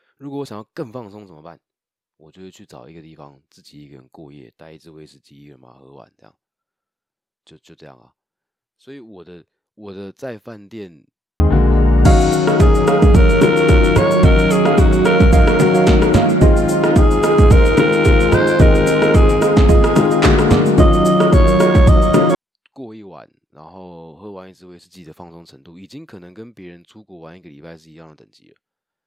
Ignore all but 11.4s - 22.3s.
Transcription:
Already playing: grand piano D#3 G#3 C4 F4 G#4, alto saxophone D#4, string machine G#4
11.50 sub bass A#1, grand piano D3 G#3 A#3 F#4, string machine D5 F#5 A#5
12.05 grand piano D#3 F#3 C#4 F5, string machine F#3 D#4 A#4 C#5 F5, synth stab F#4 C#5 D#5 F5, alto saxophone F#4, kick, crash, low conga, shaker
12.21 shaker
12.33 shaker
12.47 synth stab F#4 C#5 D#5 F5, cross-stick, shaker
12.60 alto saxophone G#4, kick, high bongo, shaker
12.75 shaker
12.87 synth stab F#4 C#5 D#5 F5, cross-stick, shaker
13.02 kick, low bongo, shaker
13.15 alto saxophone A#4, kick, low conga, shaker
13.29 shaker
13.41 grand piano D#3 F#3 C#4 F4, alto saxophone A#4, cross-stick, high bongo, low bongo, shaker
13.57 shaker
13.69 kick, high bongo, shaker
13.84 shaker
13.96 synth stab F#4 C#5 D#5 F5, alto saxophone C#5, cross-stick, low conga, shaker
14.11 shaker
14.23 grand piano D#3 F#3 C#4 D#4, synth stab F#4 C#5 D#5 F5, alto saxophone A#4, kick, low conga, shaker
14.39 shaker
14.51 alto saxophone G#4, shaker
14.65 synth stab F#4 C#5 D#5 F5, cross-stick, shaker
14.78 alto saxophone F#4, kick, high bongo, shaker
14.93 shaker
15.05 synth stab F#4 C#5 D#5 F5, alto saxophone A#4, cross-stick, shaker
15.20 kick, low bongo, shaker
15.32 synth stab F#4 C#5 D#5 F5, alto saxophone A#4, kick, low conga, shaker
15.47 cross-stick, shaker
15.59 grand piano D#3 F#3 C#4 F#4, high bongo, low bongo, shaker
15.74 synth stab F#4 C#5 D#5 F5, shaker
15.87 kick, snare, high bongo, shaker
16.02 cross-stick, shaker
16.14 synth stab F#4 C#5 D#5 F5, snare, low conga, shaker
16.29 shaker
16.41 grand piano D#3 G#3 C4 F4, synth stab F4 G#4 D#5, string machine F4 G#4 C5, alto saxophone F4, kick, low conga, shaker
16.57 shaker
16.69 shaker
16.84 synth stab F4 G#4 D#5, cross-stick, shaker
16.96 alto saxophone G#4, kick, high bongo, shaker
17.11 shaker
17.23 synth stab F4 G#4 D#5, cross-stick, shaker
17.38 kick, low bongo, shaker
17.51 alto saxophone A#4, kick, low conga, shaker
17.66 shaker
17.77 grand piano D#3 G#3 C4 F4, alto saxophone A#4, cross-stick, high bongo, low bongo, shaker
17.93 shaker
18.05 kick, high bongo, shaker
18.20 shaker
18.32 synth stab F4 G#4 D#5, alto saxophone C5, cross-stick, low conga, shaker
18.47 shaker
18.59 grand piano D#3 G#3 C4 D#4, synth stab F4 G#4 D#5, alto saxophone A#4, kick, low conga, shaker
18.75 shaker
18.87 low bongo, shaker
19.02 synth stab F4 G#4 D#5, cross-stick, shaker
19.14 alto saxophone G#4, kick, high bongo, shaker
19.29 shaker
19.41 synth stab F4 G#4 D#5, alto saxophone G#4, cross-stick, shaker
19.57 kick, snare, low bongo, shaker
19.69 synth stab F4 G#4 D#5, kick, low conga, shaker
19.84 cross-stick, shaker
19.96 grand piano D#3 G#3 C4 F4, cross-stick, high bongo, low bongo, shaker
20.11 synth stab F4 G#4 D#5, shaker
20.23 grand piano D3 G#3 A#3 F#4, string machine F#3 D4 A#4 F5, kick, snare, clap, high bongo, shaker
20.39 cross-stick, shaker
20.50 synth stab F#4 G#4 A#4 D5, snare, low conga, shaker
20.66 shaker
20.78 grand piano D#3 F#3 C#4 F4, string machine D#4 C#5 F5, synth stab F4 F#4 C#5 D#5, alto saxophone D#5, kick, low conga, shaker
20.93 shaker
21.06 shaker
21.20 synth stab F4 F#4 C#5 D#5, cross-stick, shaker
21.33 alto saxophone C#5, kick, high bongo, shaker
21.48 shaker
21.60 synth stab F4 F#4 C#5 D#5, cross-stick, shaker
21.75 kick, low bongo, shaker
21.87 alto saxophone D#5, kick, low conga, shaker
22.02 shaker
22.14 grand piano D#3 F#3 C#4 F4, cross-stick, high bongo, low bongo, shaker
22.29 alto saxophone C#5, shaker

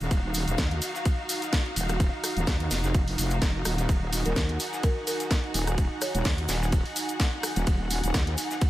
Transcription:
Already playing: analog synth pad D#4 F#4 F5, string section D#4 F#4 F5
0.00 wobble bass D#1, snare, closed hi-hat, cabasa
0.11 wobble bass D#1, kick, closed hi-hat, ride, cabasa
0.34 open hi-hat, ride, cabasa
0.48 wobble bass D#1, closed hi-hat, cabasa
0.58 wobble bass D#2, kick, snare, closed hi-hat, ride, cabasa
0.71 closed hi-hat
0.82 open hi-hat, ride, cabasa
0.95 snare, cabasa
1.05 kick, closed hi-hat, ride, cabasa
1.29 open hi-hat, ride, cabasa
1.42 snare, closed hi-hat, cabasa
1.53 kick, snare, closed hi-hat, ride, cabasa
1.66 ride
1.76 wobble bass D#1, open hi-hat, ride, cabasa
1.89 cross-stick, closed hi-hat, ride, cabasa
2.00 kick, closed hi-hat, ride, cabasa
2.24 cross-stick, open hi-hat, ride, cabasa
2.37 wobble bass D#1, closed hi-hat, cabasa
2.47 wobble bass D#2, kick, snare, closed hi-hat, open hi-hat, cabasa
2.60 closed hi-hat
2.71 wobble bass F1, snare, open hi-hat, ride, cabasa
2.84 snare, cabasa
2.94 kick, closed hi-hat, ride, cabasa
3.08 open hi-hat
3.18 wobble bass F1, open hi-hat, ride, cabasa
3.30 closed hi-hat, cabasa
3.42 wobble bass F1, kick, snare, closed hi-hat, ride, cabasa
3.65 wobble bass D#1, cross-stick, open hi-hat, ride, cabasa
3.78 snare, closed hi-hat, cabasa
3.89 wobble bass D#1, analog synth pad G#5, kick, closed hi-hat, ride, cabasa
4.13 open hi-hat, ride, cabasa
4.25 wobble bass D#1, marimba A#4, closed hi-hat, cabasa
4.33 wobble bass D#2, marimba A#4, string section F#5, kick, snare, closed hi-hat, ride, cabasa
4.49 closed hi-hat
4.60 open hi-hat, ride, cabasa
4.73 snare, cabasa
4.83 marimba A#4, kick, closed hi-hat, ride, cabasa
5.07 marimba A#4, open hi-hat, ride, cabasa
5.20 snare, closed hi-hat, cabasa
5.31 kick, snare, closed hi-hat, ride, cabasa
5.44 ride
5.54 wobble bass D#1, open hi-hat, ride, cabasa
5.67 cross-stick, closed hi-hat, ride, cabasa
5.78 kick, closed hi-hat, ride, cabasa
6.01 marimba C#5, cross-stick, open hi-hat, ride, cabasa
6.15 wobble bass D#1, marimba C#5, closed hi-hat, cabasa
6.25 wobble bass D#2, kick, snare, closed hi-hat, open hi-hat, cabasa
6.38 closed hi-hat
6.48 wobble bass D#1, snare, open hi-hat, ride, cabasa
6.62 snare, cabasa
6.72 kick, closed hi-hat, ride, cabasa
6.86 open hi-hat
6.96 open hi-hat, ride, cabasa
7.09 closed hi-hat, cabasa
7.20 kick, snare, closed hi-hat, ride, cabasa
7.43 cross-stick, open hi-hat, ride, cabasa
7.56 wobble bass D#1, snare, closed hi-hat, cabasa
7.67 wobble bass D#1, kick, closed hi-hat, ride, cabasa
7.91 open hi-hat, ride, cabasa
8.04 wobble bass D#1, closed hi-hat, cabasa
8.14 wobble bass D#2, kick, snare, closed hi-hat, ride, cabasa
8.27 closed hi-hat
8.38 open hi-hat, ride, cabasa
8.51 snare, cabasa
8.61 kick, closed hi-hat, ride, cabasa

